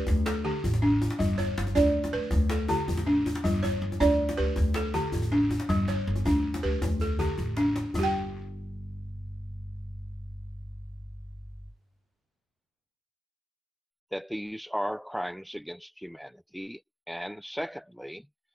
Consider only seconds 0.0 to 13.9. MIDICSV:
0, 0, Header, 1, 4, 480
1, 0, Start_track
1, 0, Tempo, 375469
1, 1526, Time_signature, 12, 3, 24, 8
1, 17775, End_track
2, 0, Start_track
2, 0, Title_t, "Balafon"
2, 0, Program_c, 0, 12
2, 0, Note_on_c, 0, 67, 67
2, 328, Note_off_c, 0, 67, 0
2, 331, Note_on_c, 0, 69, 69
2, 570, Note_on_c, 0, 67, 71
2, 572, Note_on_c, 0, 50, 71
2, 1048, Note_off_c, 0, 69, 0
2, 1049, Note_off_c, 0, 50, 0
2, 1050, Note_on_c, 0, 62, 82
2, 1287, Note_off_c, 0, 67, 0
2, 1519, Note_on_c, 0, 55, 84
2, 1528, Note_off_c, 0, 62, 0
2, 1762, Note_on_c, 0, 73, 73
2, 2002, Note_off_c, 0, 55, 0
2, 2240, Note_on_c, 0, 74, 72
2, 2242, Note_on_c, 0, 62, 85
2, 2482, Note_off_c, 0, 73, 0
2, 2722, Note_off_c, 0, 62, 0
2, 2724, Note_on_c, 0, 71, 80
2, 2961, Note_off_c, 0, 74, 0
2, 2963, Note_off_c, 0, 71, 0
2, 3203, Note_on_c, 0, 69, 67
2, 3440, Note_on_c, 0, 67, 66
2, 3441, Note_on_c, 0, 50, 81
2, 3919, Note_on_c, 0, 62, 84
2, 3921, Note_off_c, 0, 50, 0
2, 3922, Note_off_c, 0, 69, 0
2, 4160, Note_off_c, 0, 67, 0
2, 4397, Note_on_c, 0, 55, 95
2, 4399, Note_off_c, 0, 62, 0
2, 4637, Note_on_c, 0, 73, 75
2, 4878, Note_off_c, 0, 55, 0
2, 5117, Note_on_c, 0, 62, 83
2, 5121, Note_on_c, 0, 74, 76
2, 5358, Note_off_c, 0, 73, 0
2, 5591, Note_on_c, 0, 67, 66
2, 5594, Note_on_c, 0, 71, 85
2, 5598, Note_off_c, 0, 62, 0
2, 5836, Note_off_c, 0, 71, 0
2, 5840, Note_off_c, 0, 74, 0
2, 6075, Note_off_c, 0, 67, 0
2, 6081, Note_on_c, 0, 69, 75
2, 6317, Note_on_c, 0, 50, 76
2, 6317, Note_on_c, 0, 67, 65
2, 6798, Note_off_c, 0, 50, 0
2, 6798, Note_on_c, 0, 62, 85
2, 6799, Note_off_c, 0, 69, 0
2, 7037, Note_off_c, 0, 67, 0
2, 7274, Note_on_c, 0, 55, 94
2, 7278, Note_off_c, 0, 62, 0
2, 7520, Note_on_c, 0, 73, 72
2, 7756, Note_off_c, 0, 55, 0
2, 7999, Note_on_c, 0, 62, 77
2, 8239, Note_off_c, 0, 73, 0
2, 8477, Note_on_c, 0, 71, 72
2, 8478, Note_off_c, 0, 62, 0
2, 8479, Note_on_c, 0, 67, 60
2, 8718, Note_off_c, 0, 71, 0
2, 8959, Note_off_c, 0, 67, 0
2, 8964, Note_on_c, 0, 69, 64
2, 9193, Note_on_c, 0, 50, 76
2, 9198, Note_on_c, 0, 67, 67
2, 9676, Note_off_c, 0, 50, 0
2, 9679, Note_on_c, 0, 62, 77
2, 9681, Note_off_c, 0, 69, 0
2, 9918, Note_off_c, 0, 67, 0
2, 10159, Note_off_c, 0, 62, 0
2, 10166, Note_on_c, 0, 55, 75
2, 10214, Note_on_c, 0, 67, 77
2, 10268, Note_on_c, 0, 79, 82
2, 14963, Note_off_c, 0, 55, 0
2, 14986, Note_off_c, 0, 67, 0
2, 15013, Note_off_c, 0, 79, 0
2, 17775, End_track
3, 0, Start_track
3, 0, Title_t, "Upright bass"
3, 0, Program_c, 1, 32
3, 101, Note_on_c, 1, 38, 99
3, 641, Note_off_c, 1, 38, 0
3, 818, Note_on_c, 1, 33, 88
3, 1359, Note_off_c, 1, 33, 0
3, 1534, Note_on_c, 1, 31, 101
3, 1894, Note_off_c, 1, 31, 0
3, 2017, Note_on_c, 1, 31, 94
3, 2194, Note_off_c, 1, 31, 0
3, 2249, Note_on_c, 1, 38, 97
3, 2611, Note_off_c, 1, 38, 0
3, 2727, Note_on_c, 1, 38, 81
3, 2907, Note_off_c, 1, 38, 0
3, 2962, Note_on_c, 1, 38, 96
3, 3508, Note_off_c, 1, 38, 0
3, 3690, Note_on_c, 1, 33, 85
3, 4232, Note_off_c, 1, 33, 0
3, 4414, Note_on_c, 1, 31, 99
3, 4773, Note_off_c, 1, 31, 0
3, 4880, Note_on_c, 1, 31, 90
3, 5062, Note_off_c, 1, 31, 0
3, 5124, Note_on_c, 1, 38, 92
3, 5486, Note_off_c, 1, 38, 0
3, 5611, Note_on_c, 1, 38, 87
3, 5788, Note_off_c, 1, 38, 0
3, 5844, Note_on_c, 1, 38, 97
3, 6388, Note_off_c, 1, 38, 0
3, 6572, Note_on_c, 1, 33, 89
3, 7113, Note_off_c, 1, 33, 0
3, 7283, Note_on_c, 1, 31, 103
3, 7645, Note_off_c, 1, 31, 0
3, 7765, Note_on_c, 1, 31, 95
3, 7944, Note_off_c, 1, 31, 0
3, 8008, Note_on_c, 1, 38, 93
3, 8368, Note_off_c, 1, 38, 0
3, 8490, Note_on_c, 1, 38, 86
3, 8668, Note_off_c, 1, 38, 0
3, 8733, Note_on_c, 1, 38, 98
3, 9274, Note_off_c, 1, 38, 0
3, 9441, Note_on_c, 1, 33, 88
3, 9986, Note_off_c, 1, 33, 0
3, 10166, Note_on_c, 1, 31, 87
3, 14911, Note_off_c, 1, 31, 0
3, 17775, End_track
4, 0, Start_track
4, 0, Title_t, "Djembe"
4, 85, Note_on_c, 9, 62, 23
4, 85, Note_on_c, 9, 63, 71
4, 85, Note_on_c, 9, 64, 76
4, 212, Note_off_c, 9, 62, 0
4, 212, Note_off_c, 9, 63, 0
4, 212, Note_off_c, 9, 64, 0
4, 334, Note_on_c, 9, 62, 74
4, 462, Note_off_c, 9, 62, 0
4, 819, Note_on_c, 9, 64, 67
4, 940, Note_on_c, 9, 62, 51
4, 940, Note_on_c, 9, 63, 52
4, 947, Note_off_c, 9, 64, 0
4, 1059, Note_off_c, 9, 62, 0
4, 1059, Note_on_c, 9, 62, 23
4, 1068, Note_off_c, 9, 63, 0
4, 1187, Note_off_c, 9, 62, 0
4, 1297, Note_on_c, 9, 63, 66
4, 1412, Note_on_c, 9, 62, 57
4, 1425, Note_off_c, 9, 63, 0
4, 1534, Note_on_c, 9, 64, 67
4, 1540, Note_off_c, 9, 62, 0
4, 1662, Note_off_c, 9, 64, 0
4, 1775, Note_on_c, 9, 63, 65
4, 1903, Note_off_c, 9, 63, 0
4, 2015, Note_on_c, 9, 62, 70
4, 2133, Note_off_c, 9, 62, 0
4, 2133, Note_on_c, 9, 62, 25
4, 2133, Note_on_c, 9, 63, 60
4, 2244, Note_on_c, 9, 64, 75
4, 2261, Note_off_c, 9, 62, 0
4, 2261, Note_off_c, 9, 63, 0
4, 2372, Note_off_c, 9, 64, 0
4, 2605, Note_on_c, 9, 62, 56
4, 2605, Note_on_c, 9, 63, 59
4, 2732, Note_off_c, 9, 62, 0
4, 2732, Note_off_c, 9, 63, 0
4, 2949, Note_on_c, 9, 62, 24
4, 2949, Note_on_c, 9, 63, 81
4, 2949, Note_on_c, 9, 64, 77
4, 3076, Note_off_c, 9, 62, 0
4, 3076, Note_off_c, 9, 63, 0
4, 3076, Note_off_c, 9, 64, 0
4, 3189, Note_on_c, 9, 62, 77
4, 3317, Note_off_c, 9, 62, 0
4, 3431, Note_on_c, 9, 63, 79
4, 3559, Note_off_c, 9, 63, 0
4, 3682, Note_on_c, 9, 64, 74
4, 3802, Note_on_c, 9, 62, 55
4, 3802, Note_on_c, 9, 63, 55
4, 3810, Note_off_c, 9, 64, 0
4, 3928, Note_off_c, 9, 62, 0
4, 3928, Note_on_c, 9, 62, 25
4, 3930, Note_off_c, 9, 63, 0
4, 4056, Note_off_c, 9, 62, 0
4, 4168, Note_on_c, 9, 63, 73
4, 4288, Note_on_c, 9, 62, 64
4, 4296, Note_off_c, 9, 63, 0
4, 4407, Note_on_c, 9, 64, 74
4, 4415, Note_off_c, 9, 62, 0
4, 4535, Note_off_c, 9, 64, 0
4, 4649, Note_on_c, 9, 63, 73
4, 4777, Note_off_c, 9, 63, 0
4, 5013, Note_on_c, 9, 62, 25
4, 5013, Note_on_c, 9, 63, 62
4, 5126, Note_on_c, 9, 64, 73
4, 5141, Note_off_c, 9, 62, 0
4, 5141, Note_off_c, 9, 63, 0
4, 5254, Note_off_c, 9, 64, 0
4, 5482, Note_on_c, 9, 62, 55
4, 5482, Note_on_c, 9, 63, 59
4, 5610, Note_off_c, 9, 62, 0
4, 5610, Note_off_c, 9, 63, 0
4, 5829, Note_on_c, 9, 62, 24
4, 5829, Note_on_c, 9, 63, 77
4, 5829, Note_on_c, 9, 64, 77
4, 5957, Note_off_c, 9, 62, 0
4, 5957, Note_off_c, 9, 63, 0
4, 5957, Note_off_c, 9, 64, 0
4, 6063, Note_on_c, 9, 62, 76
4, 6191, Note_off_c, 9, 62, 0
4, 6313, Note_on_c, 9, 63, 76
4, 6441, Note_off_c, 9, 63, 0
4, 6549, Note_on_c, 9, 64, 69
4, 6672, Note_on_c, 9, 63, 51
4, 6677, Note_off_c, 9, 64, 0
4, 6799, Note_on_c, 9, 62, 24
4, 6800, Note_off_c, 9, 63, 0
4, 6927, Note_off_c, 9, 62, 0
4, 7037, Note_on_c, 9, 63, 67
4, 7154, Note_on_c, 9, 62, 61
4, 7165, Note_off_c, 9, 63, 0
4, 7278, Note_off_c, 9, 62, 0
4, 7278, Note_on_c, 9, 62, 24
4, 7278, Note_on_c, 9, 64, 79
4, 7392, Note_off_c, 9, 62, 0
4, 7392, Note_on_c, 9, 62, 23
4, 7406, Note_off_c, 9, 64, 0
4, 7514, Note_off_c, 9, 62, 0
4, 7514, Note_on_c, 9, 62, 25
4, 7514, Note_on_c, 9, 63, 73
4, 7642, Note_off_c, 9, 62, 0
4, 7642, Note_off_c, 9, 63, 0
4, 7870, Note_on_c, 9, 62, 22
4, 7870, Note_on_c, 9, 63, 55
4, 7995, Note_on_c, 9, 64, 66
4, 7997, Note_off_c, 9, 62, 0
4, 7997, Note_off_c, 9, 63, 0
4, 8123, Note_off_c, 9, 64, 0
4, 8363, Note_on_c, 9, 62, 58
4, 8363, Note_on_c, 9, 63, 60
4, 8490, Note_off_c, 9, 62, 0
4, 8490, Note_off_c, 9, 63, 0
4, 8716, Note_on_c, 9, 62, 23
4, 8716, Note_on_c, 9, 63, 77
4, 8716, Note_on_c, 9, 64, 72
4, 8833, Note_off_c, 9, 62, 0
4, 8833, Note_on_c, 9, 62, 23
4, 8844, Note_off_c, 9, 63, 0
4, 8844, Note_off_c, 9, 64, 0
4, 8945, Note_on_c, 9, 64, 45
4, 8961, Note_off_c, 9, 62, 0
4, 9073, Note_off_c, 9, 64, 0
4, 9188, Note_on_c, 9, 64, 50
4, 9316, Note_off_c, 9, 64, 0
4, 9428, Note_on_c, 9, 64, 45
4, 9556, Note_off_c, 9, 64, 0
4, 9673, Note_on_c, 9, 62, 55
4, 9801, Note_off_c, 9, 62, 0
4, 9917, Note_on_c, 9, 62, 58
4, 10045, Note_off_c, 9, 62, 0
4, 10152, Note_on_c, 9, 64, 77
4, 10280, Note_off_c, 9, 64, 0
4, 17775, End_track
0, 0, End_of_file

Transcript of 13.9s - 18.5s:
that these are crimes against humanity? And secondly,